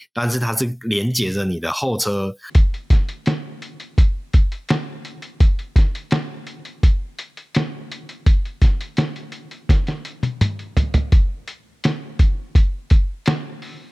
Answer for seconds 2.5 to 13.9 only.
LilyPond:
\new DrumStaff \with { instrumentName = "Drums" } \drummode { \time 4/4 \tempo 4 = 84 <hh bd>16 hh16 <hh bd sn>16 hh16 <hh sn>8 hh16 hh16 <hh bd>8 <hh bd>16 hh16 <hh sn>8 hh16 hh16 | <hh bd>16 hh16 <hh bd sn>16 hh16 <hh sn>8 hh16 hh16 <hh bd>8 hh16 hh16 <hh sn>8 hh16 hh16 | <hh bd>16 hh16 <hh bd sn>16 hh16 <hh sn>16 hh16 hh16 hh16 <hh bd sn>16 <hh sn>16 hh16 <hh tommh>16 <hh toml>16 hh16 <hh tomfh>16 <hh tomfh>16 | <hh bd>8 hh8 <hh sn>8 <hh bd>8 <hh bd>8 <hh bd>8 <hh sn>8 hho8 | }